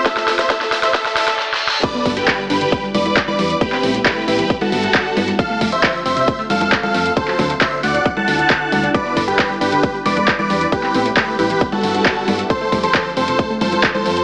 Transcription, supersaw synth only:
X:1
M:4/4
L:1/16
Q:1/4=135
K:G
V:1 name="Supersaw synth"
[Ae]2 z [ce] [Ae]2 z [ce] [Ae]2 [Ae]2 z4 | [Bd]2 z [GB]2 z [GB]3 z [Bd]2 z [Bd]2 z | [GB]3 z [GB]2 [GB]2 z [FA]6 z | [A=f]2 z [ce]2 z [ce]3 z [Af]2 z [Af]2 z |
[Ac]3 z [ce]2 [df]2 z [fa]6 z | [Bd]2 z [GB]2 z [GB]3 z [Bd]2 z [Bd]2 z | [GB]3 z [GB]2 [GB]2 z [FA]6 z | [Ac]2 z [Ac]2 z [Ac]3 z [Ac]2 z [Ac]2 z |]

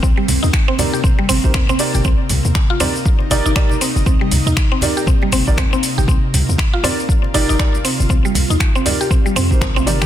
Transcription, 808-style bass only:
X:1
M:4/4
L:1/16
Q:"Swing 16ths" 1/4=119
K:Cm
V:1 name="808-style bass" clef=bass
C,, z C,, E,, z6 G,,, G,,, z3 G,,, | C,, z C,, E,, z6 G,,, G,,, z3 G,,, | C,, z C,, E,, z6 G,,, G,,, z3 G,,, | C,, z C,, E,, z6 G,,, G,,, z3 G,,, |
C,, z C,, E,, z6 F,, B,,,3 G,,, z |]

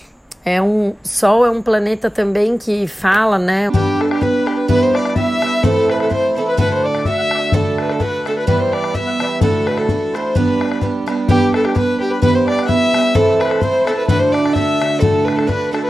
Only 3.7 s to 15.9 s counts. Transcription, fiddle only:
X:1
M:2/4
L:1/16
Q:"Swing" 1/4=128
K:G
V:1 name="Fiddle"
G2 A G B2 G B | B c d2 e4 | A2 B A c2 A B | B c d2 e4 |
A2 B A B2 A B | B c d2 e4 | A2 B A3 c2 | B4 z4 |
G2 A G B2 G B | B c d2 e4 | A2 B A c2 A B | B c d2 e4 |
A2 B A B2 A B |]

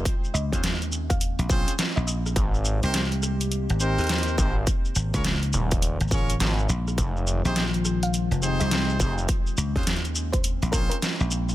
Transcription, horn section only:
X:1
M:4/4
L:1/16
Q:"Swing 16ths" 1/4=104
K:Bbdor
V:1 name="Horn section"
z3 [CDFAc] z6 [CDFAc] z4 z | z3 [CEGBc] z6 [CEGBc]4 [CEGBc] z | z3 [DFABd] z6 [DFABd] z4 z | z3 [CEGAc] z6 [CEGAc]4 [CEGAc] z |
z3 [CDFAc] z6 [CDFAc] z4 z |]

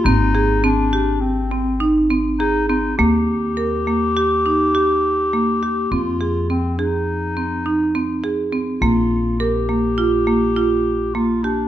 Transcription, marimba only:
X:1
M:5/4
L:1/8
Q:1/4=103
K:Eb
V:1 name="Marimba"
C A C G2 C E C A C | B,2 B B, G E G2 B, G | C A C A2 C E C A C | B,2 B B, F B, F2 B, G |]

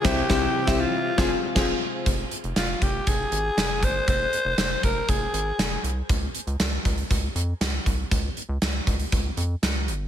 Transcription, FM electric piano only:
X:1
M:4/4
L:1/16
Q:1/4=119
K:Fm
V:1 name="FM electric piano"
[C,C=EGc]2 [C,CEGc]2 z [C,CEGc]2 z2 [CFAc]2 z [CFAc]2 z2 | z16 | z16 | z16 |
z16 |]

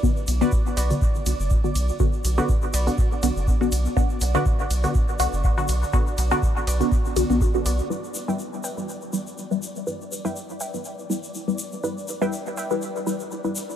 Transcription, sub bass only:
X:1
M:4/4
L:1/16
Q:"Swing 16ths" 1/4=122
K:Em
V:1 name="Sub bass" clef=bass
z2 B,,, z3 B,,, z3 B,,, F,,, z2 B,,, z | z2 B,,, z3 B,,, z3 B,,, F,,, z2 B,,, z | z2 B,,, z3 B,,, z3 B,,, F,,, z2 B,,, z | z2 B,,, z3 B,,, z3 B,,, B,,, z2 B,,, z |
z16 | z16 | z16 |]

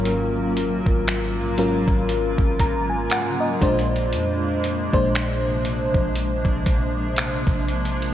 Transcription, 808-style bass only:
X:1
M:4/4
L:1/16
Q:"Swing 16ths" 1/4=59
K:Bbm
V:1 name="808-style bass" clef=bass
A,,,3 A,,,2 B,,, A,,, A,,,2 A,,,3 z2 B,,,2 | F,,3 B,,,4 B,,,2 B,,,4 B,,,3 |]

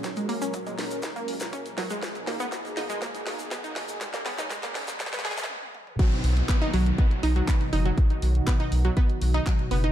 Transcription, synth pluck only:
X:1
M:4/4
L:1/16
Q:1/4=121
K:B
V:1 name="Synth pluck"
F, G, A, C F, G, z3 A, z2 C z F, G, | G, z A, B, z2 D G, A, z3 B, D z2 | G, A, B, D G, A, z3 B, G z4 z | [F,F] z3 [B,B] [Dd] [F,F] z [B,B] z [Dd] [F,F] [B,B] z [Dd] [F,F] |
z4 [B,B] [Dd] z [F,F] [B,B] z2 [Dd] [F,F] z [B,B] [Dd] |]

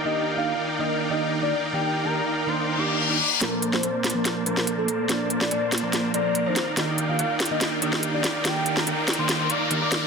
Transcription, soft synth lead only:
X:1
M:4/4
L:1/16
Q:1/4=143
K:Bb
V:1 name="Soft synth lead"
e2 z f2 z2 e2 z e2 z d2 z | g3 b4 c'3 d'2 z d'2 z | B2 z c4 B2 z B2 z A3 | d2 z d2 z2 d2 z d3 c2 z |
e2 z f2 z2 e2 z e2 z d3 | g3 b2 z2 c'3 d'2 z d'3 |]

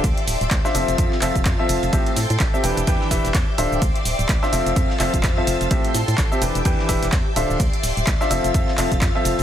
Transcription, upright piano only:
X:1
M:4/4
L:1/16
Q:"Swing 16ths" 1/4=127
K:Flyd
V:1 name="Upright piano"
z4 z [DFce] [F,CFAe]2 [F,CFAe] z [F,CFAe] z2 [F,CFAe]3 | [A,,CGAe]2 z3 [CGAe] [E,DGBg] z [E,DGBg]2 [E,DGBe] z3 [D,DFce]2 | z4 z [DFce] [F,CFAe]2 [F,CFAe] z [F,CFAe] z2 [F,CFAe]3 | [A,,CGAe]2 z3 [CGAe] [E,DGBg] z [E,DGBg]2 [E,DGBe] z3 [D,DFce]2 |
z4 z [DFce] [F,CFAe]2 [F,CFAe] z [F,CFAe] z2 [F,CFAe]3 |]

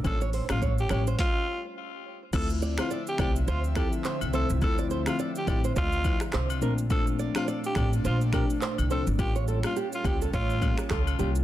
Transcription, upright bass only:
X:1
M:4/4
L:1/16
Q:"Swing 16ths" 1/4=105
K:Dm
V:1 name="Upright bass" clef=bass
A,,,3 A,,,3 A,,,2 z8 | D,,4 z2 C,,2 D,,3 z2 C,,2 C,, | D,,4 z2 A,,,2 D,,3 z C,,2 B,,,2- | B,,,4 z2 A,,,2 B,,,3 z2 C,,2 G,,, |
A,,,4 z2 ^C,,2 A,,,3 z C,,2 =C,,2 |]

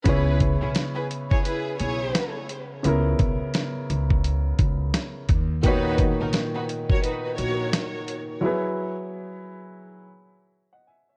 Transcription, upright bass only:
X:1
M:4/4
L:1/16
Q:"Swing 16ths" 1/4=86
K:C#dor
V:1 name="Upright bass" clef=bass
C,,3 B,,, z6 B,,,2 z4 | C,,2 B,,, z3 C,,4 C,,2 z2 D,,2- | D,,3 B,,, z6 A,,,2 z4 | z16 |]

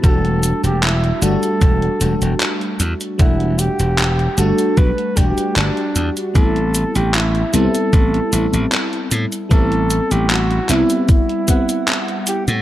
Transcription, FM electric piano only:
X:1
M:4/4
L:1/8
Q:1/4=76
K:Em
V:1 name="FM electric piano"
[G,A,DF]3 [G,A,DF]2 [G,A,DF]3 | [G,A,Df]3 [G,A,DF]2 [G,A,DG]3 | [G,B,CE]3 [G,B,CE]2 [G,B,CE]3 | [G,B,CE]3 [G,B,CE]2 [G,B,Cf]3 |]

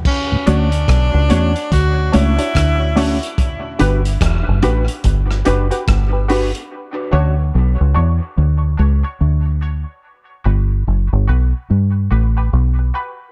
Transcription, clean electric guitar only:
X:1
M:4/4
L:1/8
Q:"Swing 16ths" 1/4=72
K:D
V:1 name="Clean electric guitar"
z [A,CF] z [A,CF] z [A,CF] z [A,CF] | z [DFB] z [DFB] z [DFB] z [DFB] | z [A,CF] z6 | z8 |]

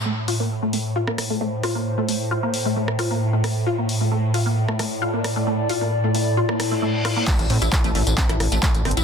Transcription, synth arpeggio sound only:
X:1
M:4/4
L:1/16
Q:1/4=133
K:Am
V:1 name="Synth arpeggio sound"
A, z F _B, z A, A, z F B, z A, A, z F B, | z A, A, z F _B, z A, A, z F B, z A, A, z | F _B, z A, A, z F B, z A, A, z F B, z A, | A, z F _B, z A, A, z F B, z A, A, z F B, |
A, z C E z A, A, z C E z A, A, z C E |]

